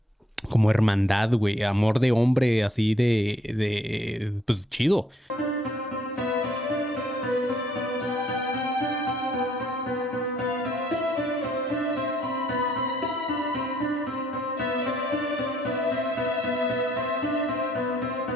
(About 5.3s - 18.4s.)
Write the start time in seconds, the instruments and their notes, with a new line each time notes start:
Already playing: violin section C5
5.38 grand piano D4
5.65 grand piano C4
5.91 grand piano C4
6.18 grand piano B3, violin section E5
6.44 grand piano C4, violin section D5
6.70 grand piano D4
6.96 grand piano C4, violin section C5
7.23 grand piano B3, violin section B4
7.49 grand piano C4, violin section D5
7.75 grand piano B3
8.01 grand piano B3, violin section G5
8.28 grand piano B3
8.54 grand piano C4
8.80 grand piano D4
9.07 grand piano C4
9.33 grand piano B3
9.60 grand piano C4
9.86 grand piano B3
10.13 grand piano B3
10.39 grand piano B3, violin section F5
10.65 grand piano C4, violin section E5
10.91 grand piano E4
11.17 grand piano D4, violin section D5
11.44 grand piano C4, violin section C5
11.69 grand piano D4, violin section E5
11.97 grand piano C4
12.22 grand piano C4, violin section B5
12.49 grand piano B3
12.76 grand piano C4
13.02 grand piano E4
13.28 grand piano D4
13.54 grand piano C4
13.80 grand piano D4
14.07 grand piano C4
14.33 grand piano C4
14.59 grand piano B3, violin section E5
14.85 grand piano C4, violin section D5
15.12 grand piano D4
15.39 grand piano C4
15.64 grand piano B3, violin section E5
15.91 grand piano C4
16.17 grand piano B3
16.44 grand piano B3
16.70 grand piano B3
16.96 grand piano C4
17.22 grand piano D4
17.49 grand piano C4
17.75 grand piano B3
18.02 grand piano C4
18.28 grand piano B3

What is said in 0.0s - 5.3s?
como hermandad, güey, amor de hombre, así de, de pues chido.